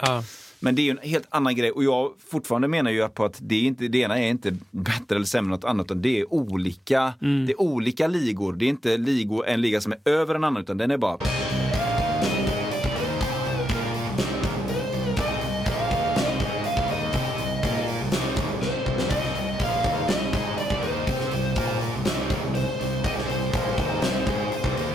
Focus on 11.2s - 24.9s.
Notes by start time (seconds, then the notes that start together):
11.23 C2 C3 G3 C4 D#5, kick, crash
11.38 snare
11.49 C2 C3 G3, open hi-hat
11.71 A#1 A#2 F3 A#3 F5, kick, open hi-hat
11.97 D#2 D#3 A#3 D#4, kick, open hi-hat
12.22 C2 C3 G3 D#5, snare, open hi-hat
12.46 G#2 G#3 D#4 G#4, kick, open hi-hat
12.71 D5, muted fingered electric bass stroke, muted overdriven electric guitar stroke, muted distorted electric guitar stroke, open hi-hat
12.82 C2 C3 G3, kick
12.94 D#2 D#3 A#3 D#4 C5, open hi-hat
13.21 C3 C4 G4 C5, kick, open hi-hat
13.45 C2 C3 G3, open hi-hat
13.62 A#4
13.69 A#2 A#3 F4 A#4, kick, open hi-hat
13.94 open hi-hat
14.07 C2 C3 G3
14.18 C2 C3 G3 C4, snare, open hi-hat
14.43 D#2 D#3 A#3, kick, open hi-hat
14.54 C2 C3 G3
14.68 C5, open hi-hat
14.93 C2 C3 G3, open hi-hat
15.16 C2 C3 G3 C4 D#5, kick, open hi-hat
15.41 C2 C3 G3, open hi-hat
15.66 A#1 A#2 F3 A#3, kick, open hi-hat
15.72 F5
15.91 D#2 D#3 A#3 D#4, kick, open hi-hat
16.15 C2 C3 G3, snare, open hi-hat
16.20 D#5
16.40 G#2 G#3 D#4 G#4, kick, open hi-hat
16.64 F5, muted fingered electric bass stroke, muted overdriven electric guitar stroke, muted distorted electric guitar stroke, open hi-hat
16.77 C2 C3 G3, kick
16.88 D#2 D#3 A#3 D#4 D#5, open hi-hat
17.13 C3 C4 G4 C5, kick, open hi-hat
17.38 C2 C3 G3, open hi-hat
17.63 A#2 A#3 F4 A#4, kick, open hi-hat
17.88 open hi-hat
18.01 C2 C3 G3
18.12 C2 C3 G3 C4, snare, open hi-hat
18.36 D#2 D#3 A#3, kick, open hi-hat
18.49 C2 C3 G3
18.62 C5, snare
18.86 C2 C3 G3, kick
18.98 snare
19.09 C2 C3 G3 C4 D#5, kick, open hi-hat
19.23 snare
19.35 C2 C3 G3, open hi-hat
19.60 A#1 A#2 F3 A#3 F5, kick, open hi-hat
19.84 D#2 D#3 A#3 D#4, kick, open hi-hat
20.08 C2 C3 G3 D#5, snare, open hi-hat
20.33 G#2 G#3 D#4 G#4, kick, open hi-hat
20.58 D5, muted fingered electric bass stroke, muted distorted electric guitar stroke, muted overdriven electric guitar stroke, open hi-hat
20.70 C2 C3 G3, kick
20.82 D#2 D#3 A#3 D#4 C5, open hi-hat
21.07 C3 C4 G4 C5, kick, open hi-hat
21.20 snare
21.31 C2 C3 G3, open hi-hat
21.56 A#2 A#3 F4 A#4, kick, open hi-hat
21.81 open hi-hat
21.94 C2 C3 G3
22.05 C2 C3 G3 C4, snare, open hi-hat
22.30 D#2 D#3 A#3, kick, open hi-hat
22.42 C2 C3 G3
22.55 C5, open hi-hat
22.80 C2 C3 G3, open hi-hat
23.03 C2 C3 G3 C4 D#5, kick, open hi-hat
23.18 snare
23.27 C2 C3 G3 C5, open hi-hat
23.53 A#1 A#2 F3 A#3, kick, open hi-hat
23.77 D#2 D#3 A#3 D#4, kick, open hi-hat
24.02 C2 C3 G3, snare, open hi-hat
24.26 G#2 G#3 D#4 G#4, kick, open hi-hat
24.52 muted distorted electric guitar stroke, muted overdriven electric guitar stroke, muted fingered electric bass stroke, open hi-hat
24.64 C2 C3 G3, kick
24.77 D#2 D#3 A#3 D#4, open hi-hat